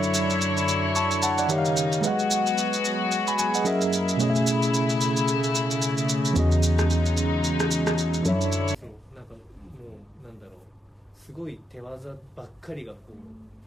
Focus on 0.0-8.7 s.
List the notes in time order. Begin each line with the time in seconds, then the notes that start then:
Already playing: F#2 D3 F#3 D4 E4 A4 C#5 E5
0.03 shaker
0.14 shaker
0.30 shaker
0.42 shaker
0.57 shaker
0.68 shaker
0.96 A5 C#6, shaker
1.11 shaker
1.22 F#5 A5, shaker
1.38 D5 F#5, shaker
1.48 C#3 D#3 G3 A#3 D#4 G4 C#5 E5, shaker
1.58 F5
1.65 shaker
1.77 shaker
1.92 shaker
2.01 F#3 G#3 B3 F#4 G#4 B4, shaker
2.05 D#5 F#5
2.19 shaker
2.31 shaker
2.47 shaker
2.58 shaker
2.73 shaker
2.85 shaker
3.12 shaker
3.27 G#5 B5, shaker
3.39 G#5, shaker
3.54 D#5 F#5, shaker
3.65 F#2 F#3 A#3 C#4 E4 G#4 A#4 D#5 E5, shaker
3.81 shaker
3.93 shaker
4.09 shaker
4.17 B2 C#3 A3 C#4, shaker
4.22 G#4 D#5
4.30 E5
4.35 shaker
4.47 shaker
4.63 shaker
4.74 shaker
4.90 shaker
5.01 shaker
5.17 shaker
5.28 shaker
5.44 shaker
5.55 shaker
5.71 shaker
5.82 shaker
5.98 shaker
6.09 shaker
6.25 shaker
6.33 E2 E3 F#3 G#3 B3 C#4 D#4 F#4, shaker
6.38 G#4 D#5
6.52 shaker
6.63 shaker
6.79 cross-stick, shaker
6.90 shaker
7.06 shaker
7.17 shaker
7.44 shaker
7.60 cross-stick, shaker
7.71 shaker
7.87 cross-stick, shaker
7.98 shaker
8.14 shaker
8.22 F#2 D3 E3 F#3 D4 E4 A4 C#5, shaker
8.27 F#3 C#5 E5
8.41 shaker
8.52 shaker
8.68 shaker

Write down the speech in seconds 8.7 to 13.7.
そう。なんかもうなんだろう。すごい手技ばっかりがこ